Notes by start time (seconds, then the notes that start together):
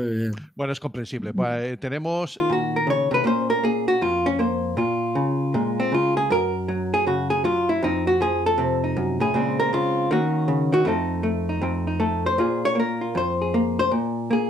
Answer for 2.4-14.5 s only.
Already playing: D#3 D#4 F4
2.50 A#2 F#4
2.76 A#4
2.87 C#3 C#5
3.11 C3 B4
3.24 A#2 A#3 C#4 C5
3.50 A#4
3.63 A#3 G#4
3.88 F#4
4.01 F2 F4
4.26 C#4
4.39 A#3 C5
4.77 A#2 F4
5.15 C#3
5.54 A#2 G#3
5.80 C4
5.92 C#3 F4
6.17 G#4
6.30 F#2 A#4
6.68 F#3
6.94 G#4
7.07 C#3 F#4
7.30 G#4
7.44 F#3 F4
7.69 E4
7.83 F2 F3 C4 D#4
8.07 F#4
8.21 F3 G#4
8.46 A4
8.58 C3 C4
8.84 D#4
8.97 F#2
9.20 A2 G#4
9.34 A#2 C#3 G#3 C4
9.60 A#4
9.73 C#3 F4
10.11 D#3 A#3 C#4 F#4
10.48 C#3
10.72 D#3 F#4
10.85 F2 A3 C4 D#4 A4
11.23 A3
11.49 D#4
11.62 F2 C4
11.87 D#4
12.00 A3 A4
12.26 C5
12.38 A#2 A#3 F4 G#4
12.65 C#5
12.75 A#3
12.80 A#4
13.01 F4
13.15 F2 C5
13.42 G#4
13.54 A#3
13.79 C5
13.91 A#2
14.31 A#3 G#4